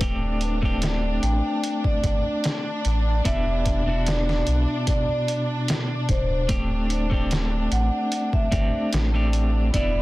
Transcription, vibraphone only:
1.23 G5
1.85 D5
3.26 E5
4.07 D5
4.89 D5
6.10 C5
7.72 F#5
8.34 E5
9.73 D5

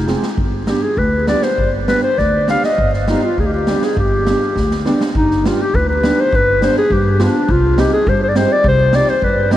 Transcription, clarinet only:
Already playing: D#4
0.67 G4
0.82 G#4
0.98 B4
1.29 D5
1.43 C5
1.88 B4
2.03 C5
2.18 D5
2.50 F5
2.65 D#5
3.10 D#4
3.24 F4
3.40 G#4
3.46 G4
3.53 G4
3.84 G#4
3.99 G4
5.17 D#4
5.46 F4
5.61 G4
5.75 B4
5.89 B4
6.20 C5
6.36 B4
6.63 C5
6.78 G#4
6.93 G4
7.23 D4
7.51 F4
7.80 G4
7.93 G#4
8.09 C5
8.23 C5
8.29 D5
8.37 C5
8.53 D5
8.68 C5
8.95 D5
9.09 C5
9.23 B4
9.52 G4

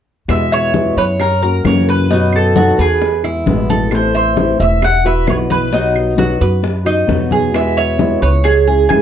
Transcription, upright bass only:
0.28 E2
0.97 F#2
1.65 F#2
2.79 E2
3.46 A1
4.60 E1
5.28 B1
6.41 F#2
7.09 E2
8.22 C#2
8.91 D2

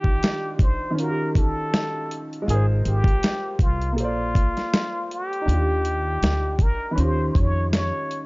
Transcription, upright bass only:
2.48 G#1
2.86 G#1
3.60 C2
3.98 A#1
5.48 D#2
6.22 D2
6.98 D#2
7.36 F2

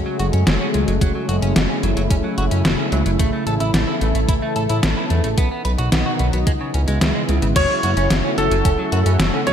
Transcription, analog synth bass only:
0.20 F#1
0.33 F#2
0.47 F#1
0.74 C#2
0.88 F#1
1.01 F#1
1.29 F#1
1.42 F#1
1.56 F#1
1.83 F#1
1.97 F#1
2.11 F#1
2.38 F#1
2.52 F#2
2.65 F#1
2.92 C#2
3.06 F#1
3.20 A1
3.47 A1
3.60 A1
3.74 A1
4.01 A1
4.15 A1
4.29 A1
4.56 A1
4.70 A2
4.83 A1
5.11 E2
5.24 A1
5.38 B1
5.65 B1
5.79 B1
5.92 B1
6.20 B1
6.33 B1
6.47 C#2
6.74 C#2
6.88 C#2
7.02 C#2
7.29 C#2
7.43 G#1
7.56 F#1
7.84 F#1
7.97 F#1
8.11 F#1
8.38 F#1
8.51 F#1
8.65 F#1
8.92 F#2
9.06 F#2
9.19 F#1
9.47 C#2

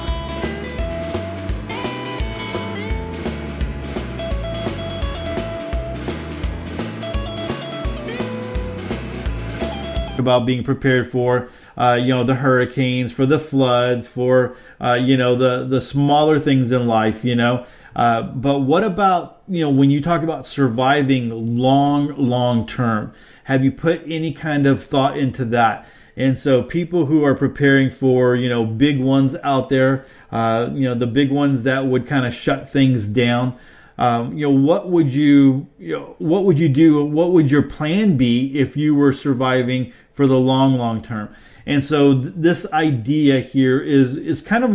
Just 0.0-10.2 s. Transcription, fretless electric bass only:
0.08 C#2
0.43 D2
0.79 E2
1.14 F#2
1.49 G#2
1.84 B2
2.20 A2
2.55 G2
2.90 E2
3.26 D2
3.61 C#2
3.96 B1
4.32 A1
4.67 F#1
5.02 E1
5.37 G#1
5.73 B1
6.08 D#2
6.43 E2
6.79 A2
7.14 G#2
7.49 C#3
7.85 B2
8.20 A2
8.55 F#2
8.90 B1
9.26 A1
9.61 C#2
9.96 B1

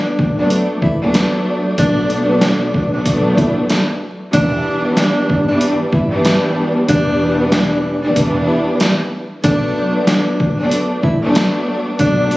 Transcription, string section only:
Already playing: F#3 A3 B3 D4
0.39 F#3 A3 B3 D4
1.01 F#3 A3 B3 D4
1.77 F#3 A3 B3 D4
2.93 F#3 A3 B3 D4
4.32 E3 G3 B3 D4
5.47 E3 G3 B3 D4
6.11 E3 G3 B3 D4
6.87 E3 G3 B3 D4
8.03 E3 G3 B3 D4
9.44 F#3 A3 B3 D4
10.60 F#3 A3 B3 D4
11.22 F#3 A3 B3 D4
11.99 F#3 A3 B3 D4

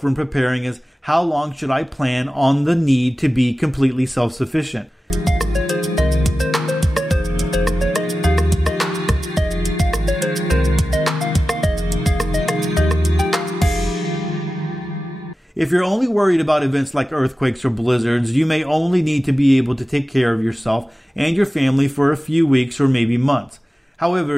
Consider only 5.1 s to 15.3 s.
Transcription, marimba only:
Already playing: F3 D#4 G#4
5.69 F3 D#4 G#4
5.97 D#3 C4 A#4
6.40 D#3 C4 A#4
7.11 F3 D#4 G#4
7.53 F3 D#4 G#4
7.95 F3 D#4 G#4
8.24 F3 D#4 G4
8.66 F3 D#4 G4
9.37 F3 D#4 G#4
10.22 F3 D#4 G#4
10.50 D#3 C4 A#4
10.92 D#3 C4 A#4
11.63 F3 D#4 G#4
12.06 F3 D#4 G#4
12.48 F3 D#4 G#4
12.77 F3 D#4 G4
13.19 F3 D#4 G4
13.61 F3 D#4 G#4

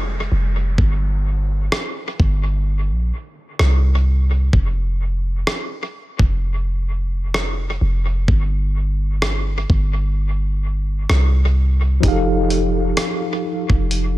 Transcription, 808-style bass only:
Already playing: F1
0.32 F1
0.78 G1
2.20 G1
2.91 A#1
3.60 C2
4.53 F1
6.19 F1
7.81 F1
8.28 G1
9.70 G1
11.10 C2
12.03 F1
13.70 F1

